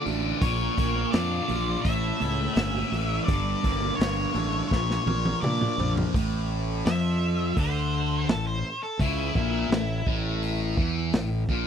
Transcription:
Already playing: A3 D4 F4
0.06 A1 D3, open hi-hat, high conga, low conga
0.41 A#1 A#2 C#5, kick, open hi-hat
0.77 A#1 A#3, kick, open hi-hat, low conga
0.95 high conga
1.11 F2 D4 D5, snare, open hi-hat
1.48 A#1 F4, open hi-hat, high conga, low conga
1.81 A1 E5, kick, open hi-hat
1.86 A2
2.20 C#2 E4, open hi-hat, high conga
2.54 G1 C#4 E5, snare, open hi-hat
2.74 high conga
2.92 A1 E3, open hi-hat, low conga
3.24 G1 D5, low conga
3.28 G2, kick, open hi-hat
3.63 G1 A#3, kick, open hi-hat, low conga
3.81 high conga
3.96 G1 C#5
4.00 D4, snare, open hi-hat
4.34 A1 A4, open hi-hat, high conga, low conga
4.68 A#1 A#2 C#5, kick
4.72 snare
4.90 snare
5.06 A#1 A#4, high tom, high conga
5.25 high tom
5.41 A#2 D4 D5, mid tom, high conga
5.61 mid tom, high conga
5.77 A#1 F3, floor tom, low conga
5.96 floor tom, low conga
6.14 A1 A2, kick, open hi-hat
6.85 F2 F3 E5, snare, open hi-hat
7.57 D2 D3 C5, kick, open hi-hat
8.28 A1 A2 A4, snare, open hi-hat
8.47 C5
8.83 A4
9.00 C#2 C#3 E4, kick, open hi-hat
9.35 A#1 A#2 E4, kick
9.69 A1 A2, snare, open hi-hat
10.06 A1 A2, kick
10.43 open hi-hat
10.77 E2 E3, kick
11.13 A1 A2, snare, open hi-hat
11.49 A#1 A#2, kick

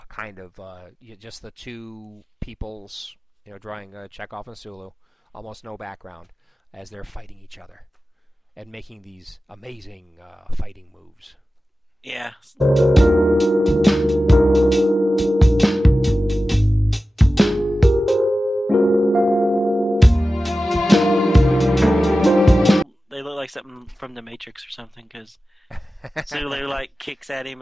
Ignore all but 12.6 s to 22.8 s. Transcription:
Already playing: C#2 G#3 C#4 F4 F#4 G#4 A#4 C5 C#5 D#5
12.76 F#4 A#4, closed hi-hat
12.96 D#2 G3 D4 D#4 F4, kick, closed hi-hat
13.01 A#4
13.40 closed hi-hat
13.66 D2, closed hi-hat
13.84 snare, closed hi-hat
14.09 closed hi-hat
14.28 C2 G3 D4 D#4 F4, kick, closed hi-hat
14.33 A#4
14.55 closed hi-hat
14.72 closed hi-hat
15.18 muted upright bass stroke, closed hi-hat
15.41 A#1, kick, closed hi-hat
15.60 snare, closed hi-hat
15.85 C2, kick
16.04 G1, closed hi-hat
16.30 closed hi-hat
16.49 G#1, closed hi-hat
16.93 closed hi-hat
17.19 G1, kick, closed hi-hat
17.37 F4 G#4, snare, closed hi-hat
17.83 G4 A#4, kick, closed hi-hat
18.08 G#4 C5, closed hi-hat
18.69 G#3 C#4 F4 F#4
18.74 A#4
19.15 F5
20.02 D#2 F3 G3 F4, kick, closed hi-hat
20.45 closed hi-hat
20.71 muted upright bass stroke, closed hi-hat
20.89 G3 D4 D#4 F4, snare, closed hi-hat
20.94 A#4
21.35 C2, kick, closed hi-hat
21.60 closed hi-hat
21.77 G4, closed hi-hat
21.82 D2
22.03 closed hi-hat
22.22 G3 D4 D#4 F4, closed hi-hat
22.27 C5
22.48 A#1, kick, closed hi-hat
22.65 snare, closed hi-hat

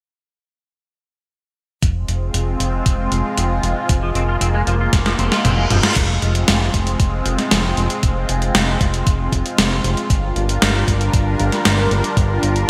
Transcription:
1.83 F1 G#3 C4 F4, kick, closed hi-hat
2.08 F1, closed hi-hat
2.34 F1, closed hi-hat
2.60 F1, closed hi-hat
2.86 F1, kick, closed hi-hat
3.12 F1, closed hi-hat
3.38 F1, closed hi-hat
3.63 F1, closed hi-hat
3.89 F1 A#3, kick, closed hi-hat
4.03 F3
4.15 F1 C4, closed hi-hat
4.29 F4
4.41 F1 C4, closed hi-hat
4.54 G#3
4.67 F1 F3, closed hi-hat
4.80 F4
4.93 F1, kick, snare, closed hi-hat, reverse cymbal
5.06 F3, snare
5.19 F1 C4, closed hi-hat
5.32 F4, snare
5.45 F1 C4, closed hi-hat, mid tom
5.58 G#3
5.70 F1 F3, closed hi-hat, mid tom
5.83 F4, snare
5.96 F1 G#3 C4 F4, kick, closed hi-hat, crash
6.22 F1, closed hi-hat
6.35 closed hi-hat
6.48 F1, snare, closed hi-hat
6.74 F1, kick, closed hi-hat
6.87 closed hi-hat
7.00 F1, kick, closed hi-hat
7.26 F1, closed hi-hat
7.39 snare, closed hi-hat
7.51 F1, snare, closed hi-hat
7.77 F1, closed hi-hat
7.90 closed hi-hat
8.03 F1, kick, closed hi-hat
8.29 F1, closed hi-hat
8.42 closed hi-hat
8.55 F1, snare, closed hi-hat
8.81 F1, kick, closed hi-hat
8.94 closed hi-hat
9.07 F1, kick, closed hi-hat
9.32 F1, kick, closed hi-hat
9.46 closed hi-hat
9.58 F1, snare, closed hi-hat
9.84 F1, closed hi-hat
9.97 closed hi-hat
10.10 G1 G3 D4 A#4, kick, closed hi-hat
10.36 G1, closed hi-hat
10.49 closed hi-hat
10.62 G1, snare, closed hi-hat
10.88 G1, kick, closed hi-hat
11.01 closed hi-hat
11.13 G1, kick, closed hi-hat
11.40 G1, closed hi-hat
11.52 snare, closed hi-hat
11.65 G1, snare, closed hi-hat
11.91 G1, closed hi-hat
12.04 closed hi-hat
12.17 G1, kick, closed hi-hat
12.43 G1, closed hi-hat
12.56 closed hi-hat

